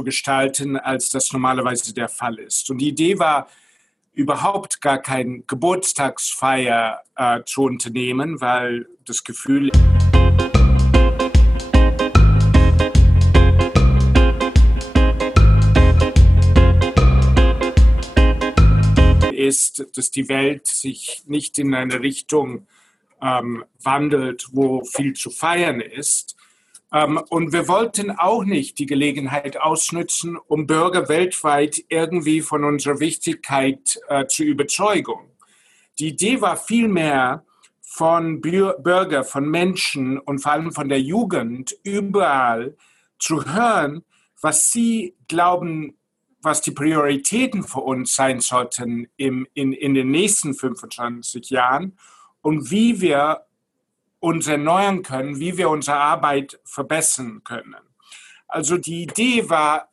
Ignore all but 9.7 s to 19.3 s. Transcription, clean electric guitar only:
X:1
M:4/4
L:1/16
Q:"Swing 16ths" 1/4=75
K:Fm
V:1 name="Clean electric guitar"
z2 [CFAc] [CFAc] z2 [CFAc] [CFAc] z2 [CEAc] [CEAc] z2 [CEAc] [CEAc] | z2 [CFAc] [CFAc] z2 [CFAc] [CFAc] z2 [CEAc] [CEAc] z2 [CEAc] [CEAc] | z2 [CFAc] [CFAc] z2 [CFAc] [CFAc] z2 [CEAc] [CEAc] z2 [CEAc] [CEAc] |]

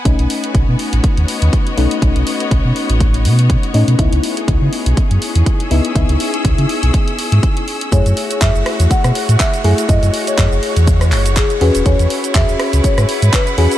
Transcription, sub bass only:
X:1
M:4/4
L:1/16
Q:"Swing 16ths" 1/4=122
K:F#dor
V:1 name="Sub bass" clef=bass
B,,, B,,, z2 B,,, B,, z A,,, z D,, z D,, z2 B,,, z | B,,, B,,, z2 B,,, B,, z A,,,3 B,,3 z A,, B,, | C,, C,, z2 C,, C, z B,,, z F,, z E,, z2 C,, z | C,, C,, z2 C,, C, z B,,, z3 G,, z4 |
F,, F,, z2 F,, F,,, z E,, z B,, z A,, z2 F,, z | F,, F,, z2 F,, F,,, z E,,3 F,,,3 z E,, E,,, | E,, E,, z2 E,, E,,, z C,, z G,, z G,, z2 E,, z |]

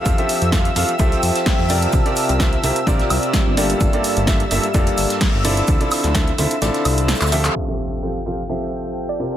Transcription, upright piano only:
X:1
M:4/4
L:1/16
Q:"Swing 16ths" 1/4=128
K:Cmix
V:1 name="Upright piano"
[F,CFGAf] [F,CFGAe]3 [F,CFGAf] z [F,CFGAf] z [F,CFGAe]6 [C,CFGBd]2- | [C,CFGBd] [C,CFGBd]3 [C,CFGBe] z [C,CFGBe] z [C,CFGBd]6 [G,,B,FGAd]2- | [G,,B,FGAd] [G,,B,FGAd]3 [G,,B,FGAe] z [G,,B,FGAe] z [G,,B,FGAd]6 [D,CEFAd]2- | [D,CEFAd] [D,CEFAd]3 [D,CEFAe] z [D,CEFAe] z [D,CEFAd]6 [F,CFGAe]2- |
[F,CFGAe] [F,CFGAe]3 [F,CFGAf] z [F,CFGAf] z [F,CFGAe]6 [C,CFGBd]2 |]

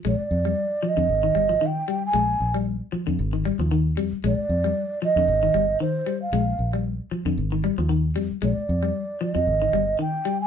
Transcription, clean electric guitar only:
X:1
M:4/4
L:1/16
Q:"Swing 16ths" 1/4=115
K:Bbmix
V:1 name="Clean electric guitar" clef=bass
A,2 z G,2 z F, D,2 E, G, F, E,2 G,2 | A,2 z G,2 z F, D,2 E, G, F, E,2 G,2 | A,2 z G,2 z F, D,2 E, G, z E,2 G,2 | A,2 z G,2 z F, D,2 E, G, F, E,2 G,2 |
A,2 z G,2 z F, F,2 E, G, z E,2 G,2 |]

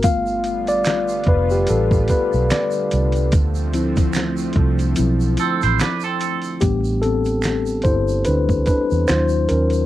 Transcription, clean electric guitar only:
X:1
M:4/4
L:1/16
Q:"Swing 16ths" 1/4=73
K:Ddor
V:1 name="Clean electric guitar"
z16 | z8 z2 [CA] [Ec] [DB] [CA]3 | z16 |]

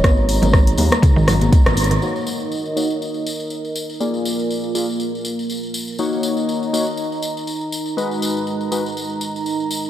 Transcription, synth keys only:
X:1
M:4/4
L:1/8
Q:"Swing 16ths" 1/4=121
K:Ebm
V:1 name="Synth keys"
z8 | [B,EGd]3 [B,EGd] z4 | [B,FA=d]3 [B,FAd] z4 | [B,EGd]3 [B,EGd] z4 |
[A,EGc]3 [A,EGc] z4 |]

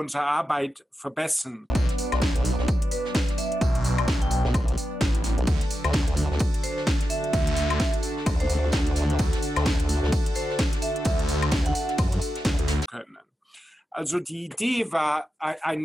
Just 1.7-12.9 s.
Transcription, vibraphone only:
X:1
M:4/4
L:1/16
Q:"Swing 16ths" 1/4=129
K:Ddor
V:1 name="Vibraphone"
z8 z2 B z3 e2- | e z4 g g z8 z | z8 z2 c z3 e2- | e e4 z4 c c z4 z |
z8 z2 c z3 e2- | e z4 ^f f z8 z |]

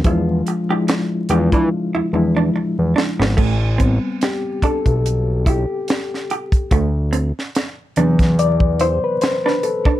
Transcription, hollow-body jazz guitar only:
X:1
M:4/4
L:1/16
Q:"Swing 16ths" 1/4=72
K:Em
V:1 name="Hollow-body jazz guitar"
E z2 G z2 G D z E z D z2 D B, | A, z C z3 D z3 E z3 G z | A, z C z3 D z3 E z2 D z D |]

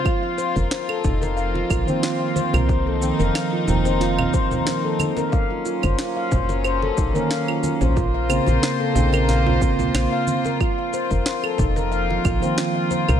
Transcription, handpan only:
X:1
M:4/4
L:1/16
Q:"Swing 16ths" 1/4=91
K:none
V:1 name="Handpan"
F f c _B c A _E B f F F c F f c B | c A _E _B f F F c F f c B c A E B | f F F c F f c _B c A _E B f F F c | F f c _B c A _E B f F C F c f C B |
F f c _B c A _E B f F F c F f c B |]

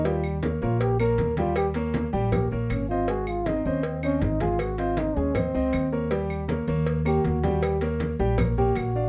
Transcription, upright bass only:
X:1
M:4/4
L:1/8
Q:1/4=158
K:Ebmix
V:1 name="Upright bass" clef=bass
E,,3 B,,,3 E,,2- | E,,3 B,,,2 B,,, A,,,2- | A,,,3 E,,3 A,,,2- | A,,,3 E,,2 D,, E,,2- |
E,,3 E,,3 E,,2- | E,,3 B,,,3 B,,,2 |]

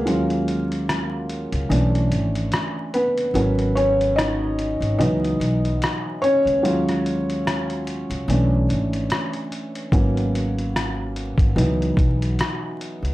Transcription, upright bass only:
X:1
M:4/4
L:1/16
Q:"Swing 16ths" 1/4=73
K:G#m
V:1 name="Upright bass" clef=bass
D,,6- D,, C,, B,,,2 G,,,2 z4 | G,,,6- G,,, G,,, C,,2 B,,,2 z3 C,, | D,,6- D,, C,, B,,,2 G,,,2 z4 | G,,,6- G,,, G,,, C,,2 B,,,2 z3 C,, |]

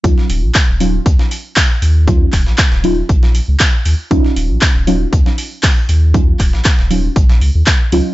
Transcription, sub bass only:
X:1
M:4/4
L:1/16
Q:"Swing 16ths" 1/4=118
K:Ebm
V:1 name="Sub bass" clef=bass
E,, z E,,, B,,, z E,,,2 z E,, z4 z E,,2- | E,, z E,,, B,,, z E,,,2 z B,,,2 z D,, z2 E,, z | E,, z E,,, B,,, z E,,,2 z E,, z4 z E,,2- | E,, z E,,, B,,, z E,,,2 z B,,,2 D,, E,, z2 D,, z |]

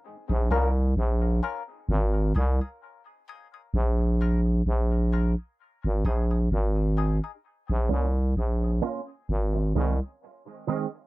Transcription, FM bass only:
X:1
M:4/4
L:1/16
Q:"Swing 16ths" 1/4=65
K:Bbm
V:1 name="FM bass" clef=bass
z B,,, C,,2 B,,,2 z2 A,,,2 C,, z4 z | B,,,4 B,,,3 z2 A,,, B,,,2 A,,,3 z | z B,,, C,,2 B,,,2 z2 A,,,2 C,, z4 z |]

